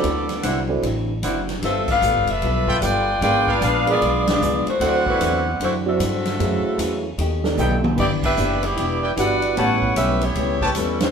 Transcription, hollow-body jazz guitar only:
X:1
M:4/4
L:1/8
Q:"Swing" 1/4=151
K:Dmix
V:1 name="Hollow-body jazz guitar"
[D,F,CE] z [D,F,CE] z [D,F,CE] z [D,F,CE] z | [G,B,=FA] z [G,B,FA] z [G,B,FA] z [G,B,FA] z | [^G,,^E,B,D] z [G,,E,B,D] z [G,,E,B,D] z [G,,E,B,D] z | [D,F,CE] z [D,F,CE] z [D,F,CE] z [D,F,CE] z |
[F,,E,A,^C] z [F,,E,A,C] z [B,,A,^DG] z [B,,A,DG] z | [E,B,DG] z [E,B,DG] z [E,B,DG] z [E,B,DG] z | [A,,G,B,^C] z [A,,G,B,C] z [A,,G,B,C] z [A,,G,B,C] z |]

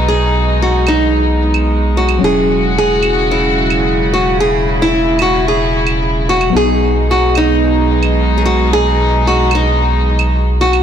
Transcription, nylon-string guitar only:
X:1
M:4/4
L:1/16
Q:1/4=111
K:B
V:1 name="Nylon-string guitar"
G4 F2 D8 F2 | G4 G4 E6 F2 | G3 E3 F2 G6 F2 | G4 F2 D6- D3/2 G/2 F2 |
G4 F2 D8 F2 |]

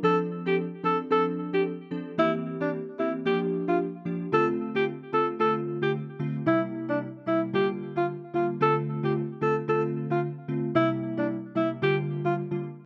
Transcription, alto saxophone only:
X:1
M:4/4
L:1/16
Q:"Swing 16ths" 1/4=112
K:Dm
V:1 name="Alto saxophone"
A z2 G z2 A z A z2 G z4 | E z2 D z2 E z G z2 F z4 | A z2 G z2 A z A z2 G z4 | E z2 D z2 E z G z2 F z2 F z |
A z2 G z2 A z A z2 F z4 | E z2 D z2 E z G z2 F z4 |]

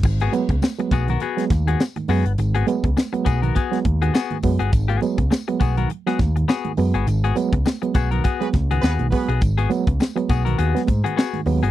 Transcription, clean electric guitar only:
X:1
M:4/4
L:1/16
Q:"Swing 16ths" 1/4=102
K:G#m
V:1 name="Clean electric guitar"
z [B,FG] z4 [B,FG] [B,FA] [B,FG] z2 [B,FG] z2 [B,FG] z | z [B,FG] z4 [B,FG] [B,FA] [B,FG] z2 [B,FG] [B,FG] z2 [B,FG] | z [B,FG] z4 [B,FG] [B,FA] z [B,FG] z2 [B,FG] z2 [B,FG] | z [B,FG] z4 [B,FG] [B,FA] [B,FG] z2 [B,FG] [B,FG] z2 [B,FG] |
z [B,FG] z4 [B,FG] [B,FA] [B,FG] z2 [B,FG] [B,FG] z2 [B,FG] |]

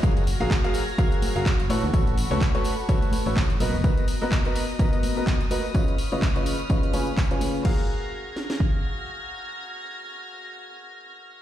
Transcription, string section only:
X:1
M:4/4
L:1/8
Q:"Swing 16ths" 1/4=126
K:F#
V:1 name="String section"
[Fe'g'a']6- [Fe'g'a'] [=Abc']- | [=Abc']6- [Abc'] [d^ad']- | [dad']8 | [cbe']8 |
[Fe'g'a']8- | [Fe'g'a']8 |]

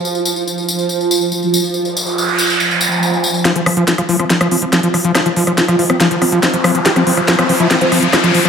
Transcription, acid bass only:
X:1
M:4/4
L:1/16
Q:1/4=141
K:Cphr
V:1 name="Acid bass" clef=bass
z16 | z16 | F, F, F, F, F, F, F, F, F, F, F, F, F, F, F, F, | F, F, F, F, F, F, F, F, F, F, F, F, F, F, F, F, |
F, F, F, F, F, F, F, F, F, F, F, F, F, F, F, F, |]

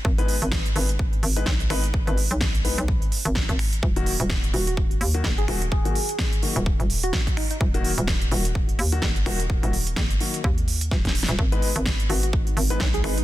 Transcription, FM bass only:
X:1
M:4/4
L:1/16
Q:"Swing 16ths" 1/4=127
K:G#m
V:1 name="FM bass" clef=bass
G,,,3 G,,,3 G,,,4 G,,,2 B,,,2 G,,,2- | G,,, G,,,2 B,,,4 B,,,2 z2 G,,,2 G,,,3 | D,,,3 D,,,3 D,,,4 D,,2 F,,,2 D,,,2- | D,,, z6 D,,,2 D,,,3 z4 |
D,,,3 D,,,3 D,,,4 D,,2 F,,,2 D,,,2- | D,,, D,,,3 F,,,2 z2 D,,4 D,,,3 D,,, | G,,,3 G,,,3 G,,,4 G,,,2 B,,,2 G,,,2 |]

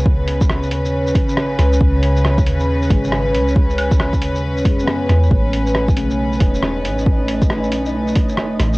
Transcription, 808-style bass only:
X:1
M:4/4
L:1/8
Q:"Swing 16ths" 1/4=137
K:C#m
V:1 name="808-style bass" clef=bass
C,,3 D,,2 G,,,2 C,, | C,,3 D,,2 G,,,2 C,,- | C,,3 D,,2 F,,2 E,, | A,,,3 B,,,2 E,,,2 A,,,- |
A,,,3 B,,,2 E,,,2 A,,, |]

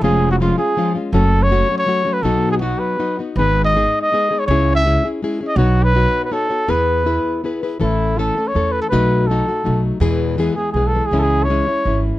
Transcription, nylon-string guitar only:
X:1
M:3/4
L:1/8
Q:1/4=162
K:E
V:1 name="Nylon-string guitar"
[^E,G,C^E]2 [E,G,CE] [G,CE] [E,G,CE] [G,CE] | [F,,C,F,A,CF]2 [F,A,CF] [F,A,CF] [F,A,CF] [F,A,CF] | [B,,F,B,DF]2 [F,B,DF]2 [F,B,DF] [B,DF] | [G,,D,G,B,DG]2 [G,B,DG]2 [G,B,DG] [G,B,DG] |
[C,G,CEG]2 [G,CEG] [CEG] [G,CEG] [CEG] | [B,DFc]2 [B,DFc]2 [B,DFc] [DFc] | [E,B,EGB]2 [B,EGB]2 [B,EGB] [EGB] | [K:A] [A,,E,A,CA]2 [E,A,CA] [A,CA] [E,A,CA]2 |
[B,,F,A,^DF]2 [F,A,DF] [A,DF] [F,A,DF]2 | [E,,B,,E,G,B,G]2 [E,G,B,G] [E,G,B,G] [E,G,B,G] [E,G,B,G] | [C,E,G,CE]2 [E,G,CE] [G,CE] [E,G,CE]2 |]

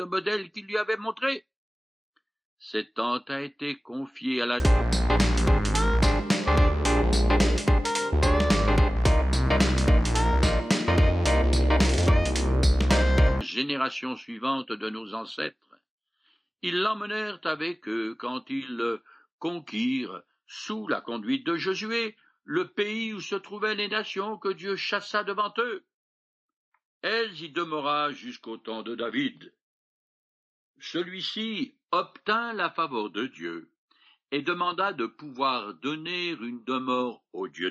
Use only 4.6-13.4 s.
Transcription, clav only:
X:1
M:4/4
L:1/16
Q:"Swing 16ths" 1/4=109
K:Cm
V:1 name="Clav"
[DGAc] z2 [DGAc] z2 [DGAc] z3 [DGAc] z2 [DGAc] [DGAc] z | [DGAc] z2 [DGAc] z2 [DGAc] z3 [DGAc] z2 [DGAc] [DGAc] z | [EFBd] z2 [EFBd] z2 [EFBd] z3 [EFBd] z2 [EFBd] [EFBd] z | [EFBd] z2 [EFBd] z2 [EFBd] z4 z [EFBd] z [EFBd] z |]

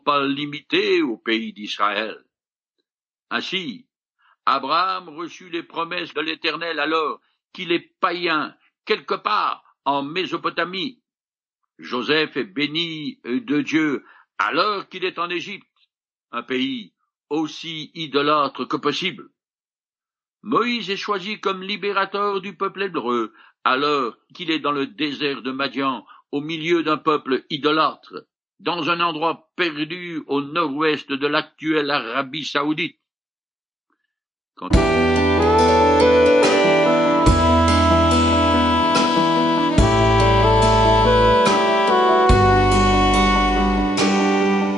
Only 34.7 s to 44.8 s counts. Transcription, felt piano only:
X:1
M:3/4
L:1/16
Q:1/4=72
K:Edor
V:1 name="Felt piano"
E, B, D E, B, D B, D B, E, B, D | E, B, D E, B, D B, D B, E, B, D | A, E A, E A, E A, E A, E A, E | G, D G, D G, D G, D G, D G, D |]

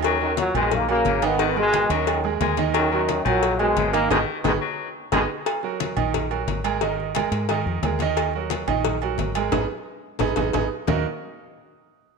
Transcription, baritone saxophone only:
X:1
M:4/4
L:1/8
Q:1/4=177
K:Ebm
V:1 name="Baritone saxophone" clef=bass
G,3 E,3 D,2 | E,3 G,3 A,2 | G,3 E,3 D,2 | E,3 G,3 A,2 |
z8 | z8 | z8 | z8 |
z8 |]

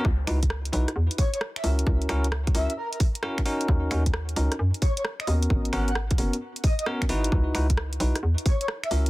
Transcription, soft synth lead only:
X:1
M:4/4
L:1/16
Q:"Swing 16ths" 1/4=132
K:C#dor
V:1 name="Soft synth lead"
z8 z2 c c z e z2 | z6 e z A A z6 | z8 z2 c c z d z2 | z2 f f z6 d d z4 |
z8 z2 c c z e z2 |]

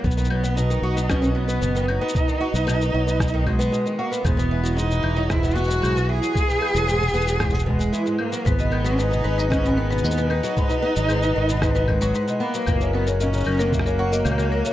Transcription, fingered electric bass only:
X:1
M:4/4
L:1/16
Q:1/4=114
K:B
V:1 name="Fingered electric bass" clef=bass
B,,,6 B,,,6 F,,,3 z | z3 B,,,3 B,,,6 z4 | E,,,6 E,,,6 B,,,3 z | z3 E,,,3 E,,,6 z4 |
G,,,6 G,,,6 D,,3 z | z3 G,,,3 G,,,6 z4 | F,,,6 F,,,6 C,,3 z |]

